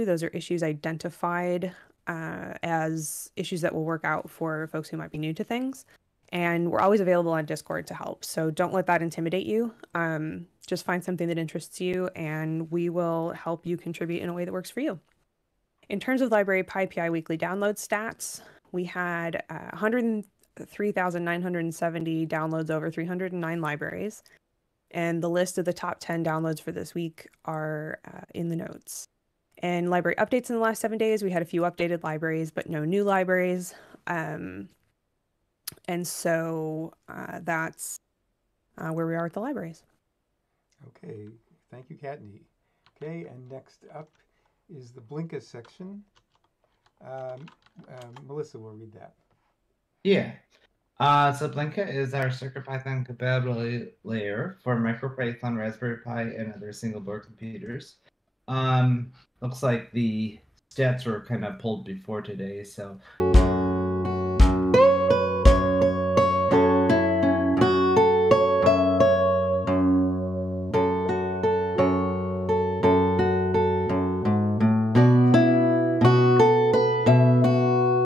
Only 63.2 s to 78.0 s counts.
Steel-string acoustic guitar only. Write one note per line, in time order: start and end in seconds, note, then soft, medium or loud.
63.20 63.33 F#2 medium
63.20 64.74 A3 medium
63.20 66.50 C#4 soft
63.20 63.34 F#4 medium
63.34 64.38 F#2 medium
63.34 64.04 F#4 soft
64.05 64.73 F#4 soft
64.40 65.45 F#2 medium
64.74 65.10 C#5 loud
65.10 65.45 B4 medium
65.45 66.50 F#2 medium
65.45 65.80 C#5 medium
65.82 66.16 C#5 medium
66.17 66.52 C#5 medium
66.51 67.56 F#2 medium
66.51 67.22 C#4 soft
66.51 66.89 F#4 soft
66.51 67.96 A4 soft
66.51 67.61 C#5 soft
66.89 67.58 E4 medium
67.23 70.69 C#4 soft
67.57 68.62 F#2 medium
67.61 67.94 F#4 loud
67.96 68.29 A4 medium
68.31 68.64 C#5 medium
68.62 69.66 F#2 medium
68.62 68.99 E5 medium
69.00 71.09 C#5 medium
69.67 70.72 F#2 medium
70.74 71.77 F#2 medium
70.74 71.42 A4 soft
71.09 73.18 F#4 soft
71.43 72.48 A4 soft
71.78 72.82 F#2 medium
71.78 74.91 C#5 soft
72.49 72.83 A4 soft
72.83 73.88 F#2 medium
72.83 73.53 A4 soft
73.19 74.96 F#4 soft
73.54 74.91 A4 soft
73.89 74.24 F#2 medium
74.25 74.60 G#2 medium
74.60 74.95 A2 medium
74.95 76.00 B2 medium
74.95 78.05 B3 soft
74.95 75.33 F#4 soft
74.95 76.02 D5 medium
75.34 76.02 E4 loud
76.01 77.05 B2 medium
76.01 76.38 F#4 loud
76.39 76.73 A4 medium
76.73 77.07 B4 medium
77.06 78.05 B2 medium
77.06 77.42 E5 medium
77.44 78.05 F#4 medium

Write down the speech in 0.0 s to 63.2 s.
Those are issues identified uh, as issues that will work out for folks who might be new to things. And we're always available on Discord to help. So don't let that intimidate you. Um, just find something that interests you, and we will help you contribute in a way that works for you. In terms of library PyPI weekly download stats, we had uh, 103,970 downloads over 309 libraries. And the list of the top 10 downloads for this week are uh, in the notes. And library updates in the last seven days, we had a few updated libraries, but no new libraries. Um, and so uh, that's uh, where we are at the libraries. Okay, thank you, Kattni. Okay, and next up is the Blinka section. Um, uh, Melissa will read that. Yeah. Uh, so Blinka is our CircuitPython compatibility layer for MicroPython, Raspberry Pi, and other single board computers. Um, looks like the stats were kind of pulled before today, so